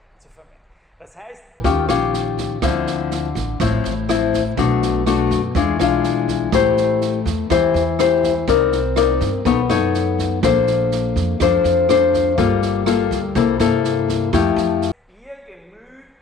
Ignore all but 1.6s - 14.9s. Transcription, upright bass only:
1.64 D#2
1.89 A#1
2.62 D2
3.35 A1
3.60 A1
3.84 A1
4.57 B1
5.31 F#2
5.55 E2
5.79 B1
6.52 A1
7.26 E2
7.50 E2
7.74 E2
8.47 C2
9.21 G2
9.45 B1
9.69 F#2
10.43 A#1
11.16 F2
11.40 F2
11.64 F2
12.38 G1
13.11 D2
13.35 C2
13.59 G2
14.33 F2
14.56 F2

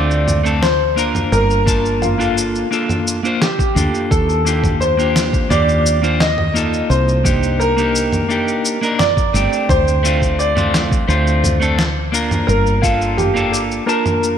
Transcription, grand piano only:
Already playing: D5
0.62 C5
1.32 A#4
2.02 F4
3.42 G4
4.11 A4
4.81 C5
5.50 D5
6.20 D#5
6.90 C5
7.60 A#4
8.99 D5
9.69 C5
10.39 D5
11.08 C5
12.47 A#4
12.82 F4
13.17 G4
13.52 G4
13.87 A#4

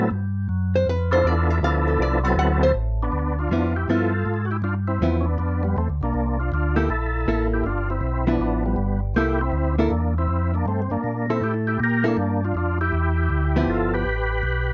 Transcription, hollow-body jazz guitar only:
0.76 C5
0.89 B4
1.13 C5
1.27 D5
1.50 E5
1.64 F5
1.88 A4
2.02 D5
2.25 F5
2.39 F#5
2.63 C5
3.51 F3 B3 E4
3.89 F3 B3 E4
5.02 F3 B3 E4
6.76 A#3 E4 A4
7.28 A#3 E4 A4
8.27 F3 B3 E4
9.16 A#3 E4 A4
9.78 A#3 E4 A4
11.30 E4 A4
12.04 A#3 E4 A4
13.56 F3 B3 E4

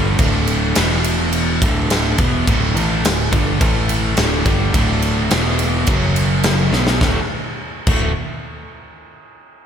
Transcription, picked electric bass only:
Already playing: G1
0.19 D1
0.78 E1
1.62 D1
2.18 E1
2.47 D1
2.75 A1
3.04 D1
3.32 G1
3.62 A1
4.18 D1
4.46 G1
4.74 D1
5.31 E1
5.87 F#1
6.72 B1
7.01 D1
7.87 D1

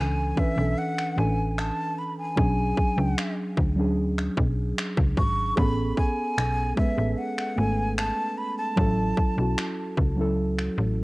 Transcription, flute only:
Already playing: G#5
0.38 E5
0.78 F#5
1.18 G#5
1.51 G#5
1.58 A5
1.99 B5
2.18 G#5
5.18 C#6
5.58 B5
5.98 G#5
6.78 E5
7.18 F#5
7.58 G#5
7.98 A5
8.38 B5
8.58 A5

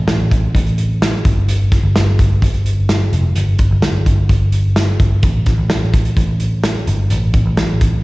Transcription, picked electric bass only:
0.07 A1
0.55 A1
1.25 G1
1.83 G1
1.96 G1
2.42 G1
3.12 F1
3.36 G1
3.71 G1
3.83 G1
4.29 G1
5.00 G1
5.23 A1
5.58 A1
5.70 A1
6.17 A1
6.87 G1
7.11 A1
7.46 A1
7.58 A1

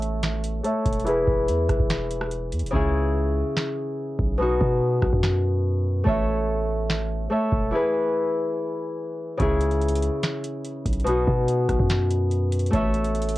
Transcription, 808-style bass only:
Already playing: A1
0.86 E1
1.27 E1
1.48 E2
1.69 E1
1.79 E1
2.52 E2
2.63 E1
2.73 C#2
4.19 B1
4.61 B2
5.02 B1
5.13 F#2
6.07 A1
7.52 E1
9.40 C#2
10.86 B1
11.27 B2
11.69 B1
11.79 F#2
12.73 A1

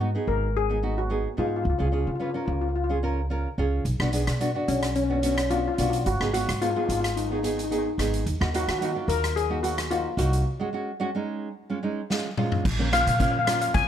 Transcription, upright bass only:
Already playing: G#2
0.27 G#1
1.38 G#2
1.65 C#2
1.80 C#2
2.07 C#3
2.48 C#2
3.58 C#2
3.85 B1
4.00 B1
4.27 B2
4.68 B1
5.78 B1
6.06 G#1
6.21 G#1
6.48 G#2
6.89 G#1
7.98 G#1
8.26 D#2
8.41 D#2
8.68 D#3
9.08 D#2
10.17 C2
12.65 A#1
13.07 A#2
13.75 F2

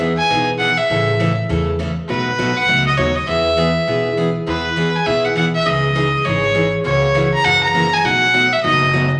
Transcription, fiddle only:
0.17 G#5
0.59 F#5
0.77 E5
2.09 B4
2.57 F#5
2.87 D#5
2.97 C#5
3.16 D#5
3.28 E5
4.47 B4
4.96 G#5
5.06 E5
5.25 F#5
5.37 F#5
5.55 E5
5.66 D#5
6.25 C#5
6.85 C#5
7.34 A#5
7.45 F#5
7.63 A#5
7.94 G#5
8.05 F#5
8.53 E5
8.63 D#5

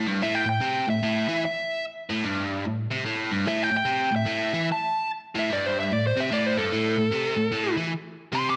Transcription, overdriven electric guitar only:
0.06 G2
0.22 A2
0.46 A2
0.61 C3
0.88 A2
1.03 A2
1.28 E3
2.09 A2
2.24 G2
2.65 A2
2.91 C3
3.05 A2
3.31 G2
3.46 A2
3.71 A2
3.85 C3
4.12 A2
4.26 A2
4.53 E3
5.35 A2
5.50 G2
5.92 A2
6.17 C3
6.31 A2
6.57 G2
6.71 A2
6.97 A2
7.11 C3
7.37 A2
7.52 A2
7.77 E3
8.33 C3

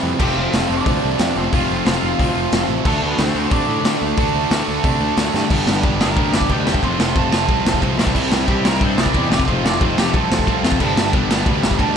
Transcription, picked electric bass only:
0.03 F2
0.20 F1
0.36 F1
0.54 F1
0.70 F1
0.87 D2
1.04 C2
1.20 F2
1.36 F1
1.53 F1
1.71 F1
1.87 F1
2.03 F1
2.20 D2
2.35 F1
2.52 F1
2.69 A1
2.85 D2
3.02 D2
3.18 D2
3.35 D2
3.51 C3
3.68 A2
3.84 D3
4.02 D2
4.18 D2
4.34 D2
4.51 D2
4.68 D2
4.84 C3
5.01 D2
5.17 D2
5.34 G2
5.50 G1
5.68 G1
5.84 G1
6.17 D2
6.35 G1
6.50 D2
6.67 E1
6.83 F1
6.99 F1
7.16 F1
7.48 C2
7.65 F1
7.83 C2
7.98 C2
8.15 C2
8.30 C2
8.48 C2
8.81 G2
8.97 C2
9.15 E2
9.30 F1
9.48 F1
9.64 F1
9.81 F1
10.14 C2
10.30 F1
10.47 C2
10.63 F2
10.80 G1
10.97 G1
11.13 G1
11.47 D2
11.64 G1
11.79 D2

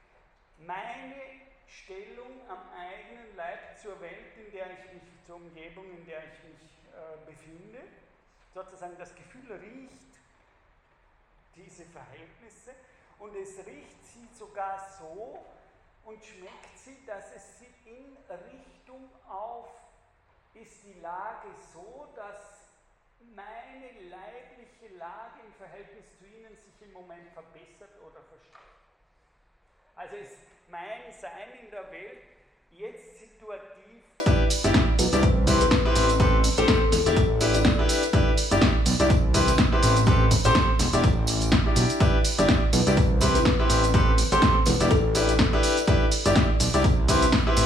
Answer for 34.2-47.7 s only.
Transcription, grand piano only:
34.26 D4 E4 G4 B4
34.64 D4 E4 G4 D5
35.13 D4 E4 G4 D5
35.47 C4 E4 G4 B4
35.85 C4 E4 G4 B4
36.20 C4 G4 A4 B4
36.58 C4 G4 A4 C5
37.06 D4 E4 G4 D5
37.41 D4 E4 G4 B4
37.79 D4 E4 G4 B4
38.13 D4 E4 G4 B4
38.51 D4 E4 G4 D5
39.00 D4 E4 G4 D5
39.34 C4 E4 G4 B4
39.72 C4 E4 G4 B4
40.07 C4 G4 A4 B4
40.45 C4 G4 A4 C5
40.93 D4 E4 G4 D5
41.66 D4 E4 G4 D5
42.00 D4 E4 G4 B4
42.38 D4 E4 G4 D5
42.87 D4 E4 G4 D5
43.21 C4 E4 G4 B4
43.59 C4 E4 G4 B4
43.94 C4 G4 A4 B4
44.32 C4 G4 A4 C5
44.80 D4 E4 G4 D5
45.15 D4 E4 G4 B4
45.53 D4 E4 G4 B4
45.87 D4 E4 G4 B4
46.26 D4 E4 G4 D5
46.74 D4 E4 G4 D5
47.08 C4 E4 G4 B4
47.47 C4 E4 G4 B4

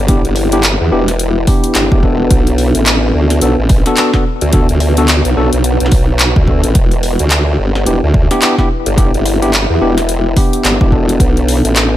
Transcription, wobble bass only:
Already playing: G1
0.25 G1
0.81 E2
0.92 E1
1.75 G1
1.92 E1
2.31 B1
2.75 A1
3.14 D2
3.42 B1
3.59 A1
4.42 D2
4.70 D2
5.25 B1
5.37 B1
5.53 B1
5.81 B1
6.36 D2
6.64 A1
6.75 E1
7.20 D2
7.59 G1
7.87 E1
8.03 D2
8.87 G1
9.15 G1
9.70 E2
9.81 E1
10.64 G1
10.81 E1
11.20 B1
11.64 A1

